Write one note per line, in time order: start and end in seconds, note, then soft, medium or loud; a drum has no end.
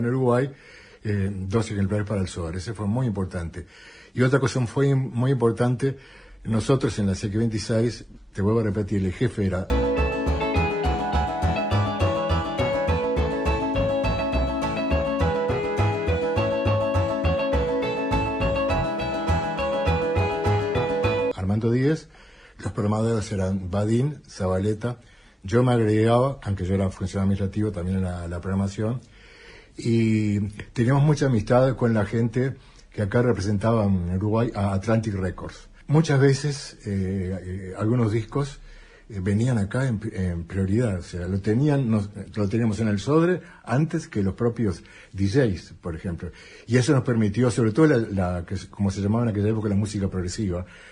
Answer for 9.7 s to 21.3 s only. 9.70 9.82 B1 loud
9.70 9.83 A2 medium
9.70 9.83 E3 medium
9.70 9.84 A3 medium
9.70 9.84 C#4 medium
9.70 9.82 E4 medium
9.70 9.96 B4 medium
9.82 9.98 C#4 medium
9.82 9.98 E4 medium
9.82 9.91 C#5 medium
9.82 9.92 E5 medium
9.82 9.92 A5 medium
9.82 muted upright bass stroke medium
9.86 9.97 A3 soft
9.97 10.11 C#2 medium
9.97 10.12 E3 medium
9.97 10.13 A3 medium
9.97 10.12 C#4 medium
9.97 10.11 E4 medium
9.97 10.39 A4 medium
9.97 10.06 C#5 loud
9.97 10.06 E5 loud
9.97 10.07 A5 loud
10.11 10.26 A3 soft
10.11 10.27 C#4 medium
10.11 10.27 E4 medium
10.11 10.20 C#5 medium
10.11 10.20 E5 medium
10.11 10.21 A5 medium
10.26 10.41 D2 loud
10.26 10.41 A2 medium
10.26 10.41 E3 medium
10.26 10.42 A3 medium
10.26 10.41 C#4 medium
10.26 10.40 E4 medium
10.26 10.35 C#5 medium
10.26 10.35 E5 medium
10.26 10.35 A5 medium
10.40 10.56 A3 soft
10.40 10.56 C#4 soft
10.40 10.56 E4 medium
10.40 10.54 A4 medium
10.40 10.49 C#5 medium
10.40 10.50 E5 medium
10.40 10.50 A5 medium
10.40 muted upright bass stroke medium
10.54 10.69 E2 medium
10.54 10.70 E2 medium
10.54 10.70 B2 medium
10.54 10.70 E3 medium
10.54 10.70 G#3 medium
10.54 10.69 D4 medium
10.54 10.69 E4 medium
10.54 10.82 G#4 medium
10.54 10.64 B4 medium
10.54 10.64 E5 medium
10.54 10.65 G#5 loud
10.70 10.84 E3 soft
10.70 10.84 G#3 medium
10.70 10.84 D4 medium
10.70 10.84 E4 medium
10.70 10.79 B4 medium
10.70 10.79 E5 medium
10.70 10.79 G#5 medium
10.84 10.98 C#2 loud
10.84 10.99 E2 medium
10.84 10.99 B2 medium
10.84 10.99 E3 medium
10.84 10.99 G#3 medium
10.84 10.98 D4 medium
10.84 10.97 E4 medium
10.84 10.93 B4 medium
10.84 10.94 E5 medium
10.84 11.12 F#5 loud
10.84 10.94 G#5 medium
10.98 11.12 E3 soft
10.98 11.13 G#3 medium
10.98 11.13 D4 medium
10.98 11.13 E4 medium
10.98 11.08 B4 medium
10.98 11.08 E5 medium
10.98 11.09 G#5 medium
11.13 11.28 D2 medium
11.13 11.28 E3 medium
11.13 11.27 G#3 medium
11.13 11.27 D4 medium
11.13 11.26 E4 medium
11.13 11.22 B4 loud
11.13 11.23 E5 loud
11.13 11.56 F#5 medium
11.13 11.23 G#5 loud
11.27 11.41 E3 soft
11.27 11.42 G#3 medium
11.27 11.42 D4 medium
11.27 11.42 E4 medium
11.27 11.37 B4 medium
11.27 11.37 E5 medium
11.27 11.37 G#5 medium
11.42 11.57 E2 medium
11.42 11.56 E2 loud
11.42 11.57 B2 medium
11.42 11.57 E3 medium
11.42 11.57 G#3 medium
11.42 11.56 D4 medium
11.42 11.55 E4 medium
11.42 11.51 B4 medium
11.42 11.52 E5 medium
11.42 11.52 G#5 medium
11.56 11.71 E3 soft
11.56 11.71 G#3 soft
11.56 11.71 D4 soft
11.56 11.71 E4 medium
11.56 11.66 B4 medium
11.56 11.61 E5 medium
11.56 11.66 E5 medium
11.56 11.66 G#5 medium
11.56 muted upright bass stroke medium
11.71 11.86 E2 medium
11.71 11.85 G#2 medium
11.71 11.86 B2 medium
11.71 11.86 E3 medium
11.71 11.86 G#3 medium
11.71 11.85 D4 medium
11.71 11.84 E4 medium
11.71 11.81 B4 loud
11.71 12.00 D5 loud
11.71 11.81 E5 medium
11.71 11.81 G#5 loud
11.85 11.99 E3 soft
11.85 11.99 G#3 soft
11.85 12.00 D4 medium
11.85 12.00 E4 soft
11.85 11.95 B4 medium
11.85 11.95 E5 medium
11.85 11.95 G#5 medium
11.85 muted upright bass stroke medium
12.00 12.15 E2 medium
12.00 12.15 F#2 loud
12.00 12.15 B2 medium
12.00 12.15 E3 medium
12.00 12.15 G#3 medium
12.00 12.14 D4 medium
12.00 12.13 E4 medium
12.00 12.09 B4 medium
12.00 12.28 C#5 medium
12.00 12.10 E5 medium
12.00 12.10 G#5 medium
12.14 12.28 E3 soft
12.14 12.29 G#3 medium
12.14 12.30 D4 medium
12.14 12.29 E4 medium
12.14 12.24 B4 medium
12.14 12.25 E5 medium
12.14 12.25 G#5 medium
12.14 muted upright bass stroke medium
12.29 12.44 E2 medium
12.29 12.44 E3 medium
12.29 12.44 G#3 medium
12.29 12.44 D4 medium
12.29 12.43 E4 medium
12.29 12.39 B4 loud
12.29 12.70 D5 medium
12.29 12.39 E5 medium
12.29 12.39 G#5 loud
12.44 12.58 E3 soft
12.44 12.58 G#3 medium
12.44 12.58 D4 medium
12.44 12.59 E4 medium
12.44 12.53 B4 medium
12.44 12.53 E5 medium
12.44 12.54 G#5 medium
12.44 muted upright bass stroke medium
12.58 12.73 E2 medium
12.58 12.73 B2 medium
12.58 12.73 B2 loud
12.58 12.73 E3 medium
12.58 12.74 G#3 medium
12.58 12.73 D4 loud
12.58 12.72 E4 medium
12.58 12.68 B4 medium
12.58 12.86 C#5 loud
12.58 12.68 E5 medium
12.58 12.69 G#5 medium
12.73 12.87 E3 medium
12.73 12.88 G#3 medium
12.73 12.88 D4 medium
12.73 12.88 E4 medium
12.73 12.82 B4 medium
12.73 12.82 E5 medium
12.73 12.83 G#5 loud
12.73 muted upright bass stroke medium
12.87 13.01 E2 medium
12.87 13.02 A2 medium
12.87 13.02 E3 medium
12.87 13.03 A3 medium
12.87 13.02 C#4 medium
12.87 13.01 E4 medium
12.87 13.17 B4 loud
12.87 12.97 C#5 medium
12.87 12.97 E5 medium
12.87 12.97 A5 loud
13.02 13.16 A3 soft
13.02 13.17 C#4 soft
13.02 13.17 E4 soft
13.02 13.11 C#5 medium
13.02 13.11 E5 medium
13.02 13.12 A5 medium
13.16 13.30 D2 loud
13.16 13.31 E3 medium
13.16 13.31 A3 medium
13.16 13.30 C#4 medium
13.16 13.29 E4 medium
13.16 13.45 A4 medium
13.16 13.26 C#5 medium
13.16 13.26 E5 medium
13.16 13.26 A5 medium
13.30 13.45 A3 soft
13.30 13.46 C#4 medium
13.30 13.45 E4 medium
13.30 13.40 C#5 medium
13.30 13.40 E5 medium
13.30 13.41 A5 medium
13.45 13.59 C#2 medium
13.45 13.60 A2 medium
13.45 13.60 E3 medium
13.45 13.61 A3 medium
13.45 13.60 C#4 medium
13.45 13.59 E4 medium
13.45 13.73 A4 medium
13.45 13.55 C#5 loud
13.45 13.55 E5 medium
13.45 13.55 A5 loud
13.60 13.74 A3 soft
13.60 13.74 C#4 medium
13.60 13.75 E4 medium
13.60 13.70 C#5 medium
13.60 13.70 E5 medium
13.60 13.70 A5 medium
13.74 13.88 G#1 medium
13.74 13.89 E3 medium
13.74 13.89 A3 medium
13.74 13.89 C#4 medium
13.74 13.87 E4 medium
13.74 13.84 C#5 medium
13.74 14.02 C#5 loud
13.74 13.84 E5 medium
13.74 13.84 A5 medium
13.88 14.03 A3 soft
13.88 14.03 C#4 soft
13.88 14.04 E4 medium
13.88 13.98 C#5 medium
13.88 13.98 E5 medium
13.88 13.98 G#5 medium
13.88 muted upright bass stroke medium
14.03 14.18 A1 medium
14.03 14.18 A2 medium
14.03 14.18 E3 medium
14.03 14.19 A3 medium
14.03 14.18 C#4 medium
14.03 14.17 E4 medium
14.03 14.12 C#5 loud
14.03 14.13 E5 medium
14.03 14.18 E5 loud
14.03 14.13 A5 loud
14.18 14.32 A3 soft
14.18 14.33 C#4 medium
14.18 14.33 E4 medium
14.18 14.27 C#5 medium
14.18 14.27 E5 medium
14.18 14.32 E5 loud
14.18 14.28 A5 medium
14.18 muted upright bass stroke medium
14.32 14.47 B1 loud
14.32 14.47 E3 medium
14.32 14.48 A3 medium
14.32 14.47 C#4 medium
14.32 14.46 E4 medium
14.32 14.42 C#5 medium
14.32 14.76 E5 loud
14.32 14.42 E5 medium
14.32 14.43 A5 medium
14.47 14.61 A3 soft
14.47 14.62 C#4 medium
14.47 14.62 E4 soft
14.47 14.56 C#5 medium
14.47 14.57 E5 medium
14.47 14.57 A5 medium
14.47 muted upright bass stroke medium
14.62 14.75 C#2 medium
14.62 14.76 A2 medium
14.62 14.76 E3 medium
14.62 14.77 A3 medium
14.62 14.76 C#4 medium
14.62 14.75 E4 medium
14.62 14.71 C#5 loud
14.62 14.71 E5 loud
14.62 14.71 A5 loud
14.76 14.90 A3 medium
14.76 14.91 C#4 medium
14.76 14.91 E4 medium
14.76 14.86 C#5 medium
14.76 14.91 E5 loud
14.76 14.86 E5 medium
14.76 14.86 B5 medium
14.76 muted upright bass stroke soft
14.90 15.05 D2 medium
14.90 15.05 E3 medium
14.90 15.06 A3 medium
14.90 15.05 C#4 medium
14.90 15.03 E4 medium
14.90 14.99 C#5 medium
14.90 15.21 C#5 loud
14.90 15.00 E5 medium
14.90 15.00 A5 medium
15.05 15.19 A3 soft
15.05 15.20 C#4 medium
15.05 15.19 E4 medium
15.05 15.14 C#5 medium
15.05 15.15 E5 medium
15.05 15.15 A5 medium
15.05 muted upright bass stroke medium
15.19 15.34 E2 medium
15.19 15.34 B2 medium
15.19 15.34 E3 medium
15.19 15.34 G#3 medium
15.19 15.34 D4 medium
15.19 15.33 E4 medium
15.19 15.29 B4 loud
15.19 15.48 B4 loud
15.19 15.29 E5 loud
15.19 15.30 G#5 loud
15.34 15.47 E3 soft
15.34 15.48 G#3 soft
15.34 15.49 D4 medium
15.34 15.49 E4 medium
15.34 15.43 B4 medium
15.34 15.44 E5 medium
15.34 15.44 G#5 medium
15.48 15.63 B2 loud
15.48 15.63 E3 medium
15.48 15.64 G#3 medium
15.48 15.63 D4 medium
15.48 15.62 E4 medium
15.48 15.78 G#4 loud
15.48 15.58 B4 medium
15.48 15.58 E5 medium
15.48 15.59 G#5 medium
15.63 15.76 E3 soft
15.63 15.77 G#3 soft
15.63 15.77 D4 medium
15.63 15.78 E4 medium
15.63 15.72 B4 medium
15.63 15.73 E5 medium
15.63 15.73 G#5 medium
15.63 muted upright bass stroke medium
15.77 15.92 E2 medium
15.77 15.92 G#2 medium
15.77 15.92 B2 medium
15.77 15.93 E3 loud
15.77 15.93 G#3 medium
15.77 15.92 D4 medium
15.77 15.91 E4 loud
15.77 16.06 G#4 medium
15.77 15.87 B4 loud
15.77 15.87 E5 medium
15.77 15.88 G#5 loud
15.92 16.05 E3 soft
15.92 16.06 G#3 medium
15.92 16.07 D4 medium
15.92 16.07 E4 medium
15.92 16.02 B4 medium
15.92 16.02 E5 medium
15.92 16.03 G#5 medium
16.07 16.21 E2 loud
16.07 16.22 E3 medium
16.07 16.22 G#3 medium
16.07 16.21 D4 medium
16.07 16.20 E4 medium
16.07 16.16 B4 medium
16.07 16.35 B4 loud
16.07 16.17 E5 medium
16.07 16.17 F#5 medium
16.21 16.35 E3 soft
16.21 16.37 G#3 soft
16.21 16.37 D4 medium
16.21 16.36 E4 medium
16.21 16.31 B4 medium
16.21 16.31 E5 medium
16.21 16.32 G#5 medium
16.21 muted upright bass stroke medium
16.36 16.51 A2 medium
16.36 16.50 A2 medium
16.36 16.51 E3 medium
16.36 16.51 A3 medium
16.36 16.50 C#4 medium
16.36 16.49 E4 medium
16.36 16.45 C#5 loud
16.36 16.66 C#5 loud
16.36 16.45 E5 medium
16.36 16.46 A5 loud
16.50 16.65 A3 soft
16.50 16.66 C#4 soft
16.50 16.65 E4 medium
16.50 16.60 C#5 medium
16.50 16.60 E5 medium
16.50 16.60 A5 medium
16.50 muted upright bass stroke medium
16.65 16.79 G#2 loud
16.65 16.80 E3 medium
16.65 16.80 A3 medium
16.65 16.80 C#4 medium
16.65 16.79 E4 medium
16.65 16.74 C#5 medium
16.65 17.21 C#5 loud
16.65 16.75 E5 medium
16.65 16.75 A5 medium
16.80 16.94 A3 soft
16.80 16.94 C#4 soft
16.80 16.95 E4 medium
16.80 16.89 C#5 medium
16.80 16.89 E5 medium
16.80 16.89 A5 medium
16.80 muted upright bass stroke medium
16.94 17.09 F#2 medium
16.94 17.09 A2 medium
16.94 17.09 E3 medium
16.94 17.10 A3 medium
16.94 17.09 C#4 medium
16.94 17.07 E4 medium
16.94 17.03 C#5 loud
16.94 17.03 E5 medium
16.94 17.04 A5 loud
17.08 17.23 A3 medium
17.08 17.24 C#4 medium
17.08 17.23 E4 medium
17.08 17.18 C#5 medium
17.08 17.18 E5 medium
17.08 17.19 A5 medium
17.08 muted upright bass stroke medium
17.24 17.38 E2 medium
17.24 17.38 E3 medium
17.24 17.39 A3 medium
17.24 17.37 C#4 medium
17.24 17.36 E4 medium
17.24 17.33 C#5 medium
17.24 17.38 C#5 loud
17.24 17.33 E5 medium
17.24 17.33 F#5 medium
17.37 17.52 A3 medium
17.37 17.53 C#4 soft
17.37 17.53 E4 medium
17.37 17.47 C#5 medium
17.37 17.54 C#5 medium
17.37 17.47 E5 medium
17.37 17.48 A5 medium
17.37 muted upright bass stroke medium
17.52 17.67 C#2 medium
17.52 17.68 A2 medium
17.52 17.68 E3 medium
17.52 17.68 A3 medium
17.52 17.67 C#4 medium
17.52 17.66 E4 medium
17.52 17.82 B4 medium
17.52 17.61 C#5 medium
17.52 17.62 E5 medium
17.52 17.62 A5 loud
17.67 17.82 A3 soft
17.67 17.82 C#4 medium
17.67 17.82 E4 medium
17.67 17.76 C#5 medium
17.67 17.77 E5 medium
17.67 17.77 A5 medium
17.82 17.96 B1 loud
17.82 17.97 E3 medium
17.82 17.97 A3 medium
17.82 17.96 C#4 medium
17.82 17.95 E4 medium
17.82 18.11 A4 medium
17.82 17.91 C#5 medium
17.82 17.91 E5 medium
17.82 17.92 A5 medium
17.96 18.11 A3 soft
17.96 18.11 C#4 medium
17.96 18.11 E4 medium
17.96 18.05 C#5 medium
17.96 18.06 E5 medium
17.96 18.06 A5 medium
17.96 muted upright bass stroke soft
18.11 18.25 A1 medium
18.11 18.26 A2 medium
18.11 18.26 E3 medium
18.11 18.26 A3 medium
18.11 18.25 C#4 loud
18.11 18.24 E4 medium
18.11 18.39 A4 medium
18.11 18.20 C#5 loud
18.11 18.20 E5 loud
18.11 18.21 A5 loud
18.25 18.40 A3 soft
18.25 18.41 C#4 medium
18.25 18.40 E4 medium
18.25 18.34 C#5 medium
18.25 18.34 E5 medium
18.25 18.35 A5 medium
18.25 muted upright bass stroke medium
18.39 18.54 A1 loud
18.39 18.55 E3 medium
18.39 18.56 A3 medium
18.39 18.55 C#4 medium
18.39 18.53 E4 medium
18.39 18.49 C#5 medium
18.39 18.55 C#5 loud
18.39 18.49 E5 medium
18.39 18.50 A5 medium
18.54 18.70 A3 soft
18.54 18.70 C#4 soft
18.54 18.70 E4 medium
18.54 18.63 C#5 medium
18.54 18.70 C#5 medium
18.54 18.64 E5 medium
18.54 18.64 A5 medium
18.54 muted upright bass stroke medium
18.68 18.83 E1 medium
18.68 18.84 E2 medium
18.68 18.84 B2 medium
18.68 18.85 E3 medium
18.68 18.85 G#3 medium
18.68 18.84 D4 medium
18.68 18.83 E4 medium
18.68 18.78 B4 loud
18.68 18.78 E5 medium
18.68 18.99 E5 loud
18.68 18.79 G#5 loud
18.83 18.98 E3 soft
18.83 18.98 G#3 medium
18.83 18.99 D4 soft
18.83 18.99 E4 medium
18.83 18.92 B4 medium
18.83 18.93 E5 medium
18.83 18.93 G#5 medium
18.83 muted upright bass stroke medium
18.98 19.12 B1 loud
18.98 19.14 E3 medium
18.98 19.14 G#3 medium
18.98 19.13 D4 medium
18.98 19.13 E4 medium
18.98 19.07 B4 medium
18.98 19.08 E5 medium
18.98 19.54 E5 loud
18.98 19.08 G#5 medium
19.12 19.27 E3 soft
19.12 19.28 G#3 soft
19.12 19.28 D4 medium
19.12 19.28 E4 medium
19.12 19.22 B4 medium
19.12 19.22 E5 medium
19.12 19.22 G#5 medium
19.12 muted upright bass stroke soft
19.27 19.43 E2 medium
19.27 19.42 E2 medium
19.27 19.43 B2 medium
19.27 19.43 E3 medium
19.27 19.43 G#3 medium
19.27 19.43 D4 medium
19.27 19.42 E4 medium
19.27 19.36 B4 loud
19.27 19.37 E5 medium
19.27 19.37 G#5 loud
19.41 19.57 G#3 medium
19.41 19.58 D4 medium
19.41 19.58 E4 medium
19.41 19.51 B4 medium
19.41 19.51 E5 medium
19.41 19.51 G#5 medium
19.46 19.56 E3 medium
19.56 19.71 D2 loud
19.56 19.72 E3 medium
19.56 19.73 G#3 medium
19.56 19.72 D4 medium
19.56 19.65 B4 medium
19.56 19.85 C#5 loud
19.56 19.66 E5 medium
19.56 19.66 G#5 medium
19.60 19.71 E4 medium
19.72 19.86 E3 soft
19.72 19.86 G#3 medium
19.72 19.87 D4 medium
19.72 19.87 E4 medium
19.72 19.81 B4 medium
19.72 19.81 E5 medium
19.72 19.81 G#5 medium
19.72 muted upright bass stroke soft
19.85 20.00 E2 medium
19.85 20.01 E2 medium
19.85 20.02 B2 medium
19.85 20.02 E3 medium
19.85 20.02 G#3 medium
19.85 20.01 D4 medium
19.85 20.00 E4 medium
19.85 19.95 B4 loud
19.85 20.16 B4 loud
19.85 19.95 E5 medium
19.85 19.95 G#5 loud
20.00 20.16 G#3 soft
20.00 20.16 D4 soft
20.00 20.16 E4 medium
20.00 20.09 B4 medium
20.00 20.10 E5 medium
20.00 20.10 G#5 medium
20.04 20.15 E3 soft
20.14 20.30 F#2 loud
20.14 20.31 E3 medium
20.14 20.31 G#3 medium
20.14 20.31 D4 medium
20.14 20.43 G#4 medium
20.14 20.24 B4 medium
20.14 20.24 E5 medium
20.14 20.24 G#5 medium
20.19 20.30 E4 medium
20.29 20.46 D4 medium
20.29 20.45 E4 medium
20.29 20.38 B4 medium
20.29 20.39 E5 medium
20.29 20.39 G#5 medium
20.29 muted upright bass stroke medium
20.33 20.45 E3 soft
20.33 20.45 G#3 soft
20.44 20.60 E2 medium
20.44 20.59 G#2 medium
20.44 20.60 B2 medium
20.44 20.60 E3 medium
20.44 20.60 G#3 medium
20.44 20.60 D4 medium
20.44 20.59 E4 medium
20.44 20.73 G#4 medium
20.44 20.53 B4 loud
20.44 20.54 E5 loud
20.44 20.54 G#5 loud
20.58 20.75 D4 medium
20.58 20.75 E4 medium
20.58 20.68 B4 medium
20.58 20.68 E5 medium
20.58 20.68 G#5 medium
20.58 muted upright bass stroke medium
20.62 20.74 E3 soft
20.62 20.74 G#3 medium
20.73 20.89 B2 medium
20.73 20.89 E3 medium
20.73 20.89 G#3 medium
20.73 20.88 D4 medium
20.73 20.87 E4 medium
20.73 20.83 B4 medium
20.73 21.02 B4 medium
20.73 20.83 E5 medium
20.73 20.83 G#5 medium
20.87 21.02 E3 soft
20.87 21.04 G#3 soft
20.87 21.04 D4 medium
20.87 21.03 E4 medium
20.87 20.97 B4 medium
20.87 20.97 E5 medium
20.87 20.98 G#5 medium
20.87 muted upright bass stroke medium
21.03 21.18 A2 medium
21.03 21.18 E3 medium
21.03 21.19 A3 medium
21.03 21.19 C#4 medium
21.03 21.17 E4 medium
21.03 21.31 B4 loud
21.03 21.12 C#5 loud
21.03 21.12 E5 medium
21.03 21.13 A5 loud
21.17 21.32 C#4 soft
21.17 21.32 E4 medium
21.17 21.26 C#5 medium
21.17 21.27 E5 medium
21.17 21.27 A5 medium
21.17 muted upright bass stroke medium
21.21 21.32 A3 soft